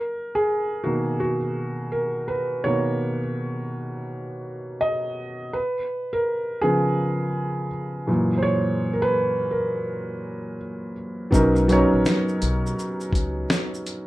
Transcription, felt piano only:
Already playing: A#4
0.35 G#4
0.84 B2 D#3 A#3 F#4
1.20 F#4
1.92 A#4
2.28 B4
2.64 B2 D#3 A#3 C#5
4.81 D#5
5.53 B4
6.13 A#4
6.61 C#3 F3 B3 G#4
8.07 F#2 A#2 E3
8.38 C5
8.43 C#5
8.93 A#4
9.02 B4
9.51 A#4
11.31 F#3 B3 C#4 D#4
11.35 A#4
11.68 F#3 B3 C#4 D#4
11.73 C#5

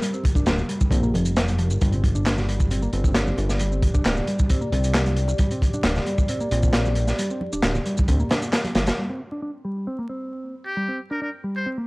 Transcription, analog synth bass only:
0.35 D1
0.47 D1
0.91 A#1
1.14 F1
1.71 G1
1.82 G1
2.93 G1
3.38 G1
3.95 D1
4.05 D1
4.73 C2
5.84 D1
6.52 A#1
7.53 D1
7.63 D1
8.08 D2
8.75 G1

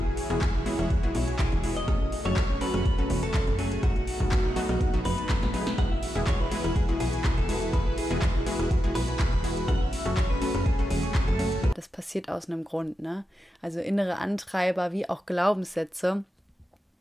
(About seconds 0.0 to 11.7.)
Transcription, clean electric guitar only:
Already playing: G#4
1.39 G#4
1.77 D#5
2.25 C#5
2.61 B4
3.23 A4
3.59 G#4
3.83 F#4
5.05 B4
5.78 F#5
5.91 E5
6.27 C#5
6.40 B4
6.76 G#4
7.00 G#4
7.38 A4
7.73 B4
7.86 B4
7.98 G#4
8.95 B4
9.68 F#5
9.81 E5
10.17 C#5
10.30 B4
10.66 G#4
10.90 G#4
11.27 A4
11.63 B4

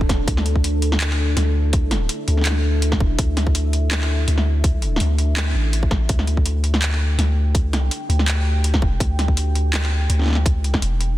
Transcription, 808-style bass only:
Already playing: E1
0.28 D2
1.37 D2
2.28 D2
3.00 E1
3.19 D2
4.28 D2
5.01 D2
5.55 A1
6.09 D2
7.18 D2
7.69 C#2
8.09 D2
8.82 E1
9.00 D2
10.09 D2
10.59 C#2
10.82 E1

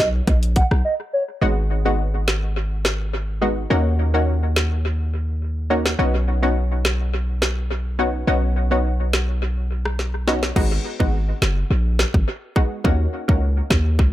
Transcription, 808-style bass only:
0.00 B1
0.27 A#1
0.71 B1
1.42 G#1
3.70 D#2
5.99 B1
8.28 B1
10.56 G#1
11.00 G#1
11.42 F#1
11.71 A#1
12.14 G#1
12.85 D#2
13.29 C#2
13.70 D#2
13.99 C#2

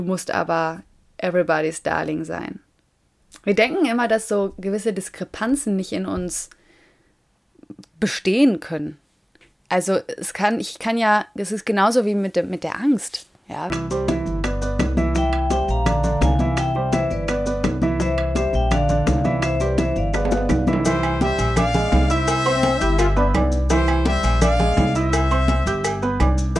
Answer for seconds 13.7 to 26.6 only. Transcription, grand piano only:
Already playing: E3 E4 E5
13.91 G3 G4 C5
14.08 E3 E4 E5
14.44 B3 B4 D5
14.62 B3 B4 D5
14.97 E3 E4 E5
15.15 E3 E4 E5
15.50 G3 G4 C5
15.86 D3 D4 D5
16.04 D3 D4 D5
16.40 E3 E4 E5
16.75 G3 G4 C5
16.93 E3 E4 E5
17.29 B3 B4 D5
17.46 B3 B4 D5
17.82 E3 E4 E5
18.00 E3 E4 E5
18.35 G3 G4 C5
18.71 D3 D4 D5
18.89 D3 D4 D5
19.24 E3 E4 E5
19.60 G3 G4 C5
19.78 E3 E4 E5
20.14 B3 B4 D5
20.32 B3 B4 D5
20.67 E3 E4 E5
20.86 E3 E4 E5
21.21 G3 G4 G5
21.57 D4 D5 D6
21.74 G#3 G#4 G#5
22.10 E4 E5 E6
22.46 C4 C5 C6
22.81 G4 G5 G6
23.16 B3 B4 B5
23.35 D4 D5 D6
23.70 E3 E4 E5
24.06 G3 G4 G5
24.42 D4 D5 D6
24.59 G#3 G#4 G#5
24.95 E4 E5 E6
25.31 C4 C5 C6
25.67 G4 G5 G6
26.02 B3 B4 B5
26.21 D4 D5 D6
26.56 E3 E4 E5

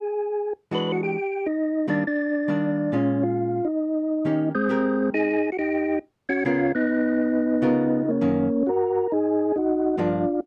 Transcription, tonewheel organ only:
Already playing: G#4
0.75 B4
0.92 F#4
1.03 G4
1.46 D#4
1.90 D4
2.07 D4
2.96 C#4
3.23 F4
3.65 D#4
4.55 G#3 C4
5.14 D#4 G#4
5.52 F#4
5.59 D#4 G4
6.29 C#4 F#4
6.46 C#4 F4
6.75 B3 D#4
8.09 A#3 C#4
8.67 F#4 A#4
9.12 D#4 G#4
9.56 D#4 F#4
9.99 D4 F4

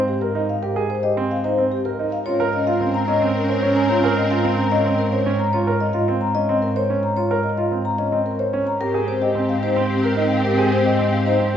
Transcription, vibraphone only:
0.08 G4
0.21 A#4
0.49 F5
0.63 A#4
0.90 C5
1.03 D#5
1.31 F5
1.44 C5
1.72 G4
1.85 A#4
2.12 F5
2.26 C#5
2.53 D#5
2.67 F5
2.94 A#5
3.08 D#5
3.35 A#4
3.49 C#5
3.76 A#5
3.89 C#5
4.17 D#5
4.31 F5
4.58 A#5
4.72 D#5
4.99 A#4
5.12 C#5
5.39 A#5
5.53 C#5
5.80 D#5
5.93 F5
6.21 A#5
6.35 D#5
6.62 A#4
6.76 C#5
7.03 A#5
7.16 C#5
7.43 D#5
7.58 F5
7.85 A#5
7.98 D#5
8.26 A#4
8.39 C#5
8.67 A#5
8.81 A#4
9.08 C5
9.22 D#5
9.49 F5
9.63 C5
9.90 G4
10.04 A#4
10.31 F5
10.45 A#4
10.72 C5
11.13 F5
11.26 C5

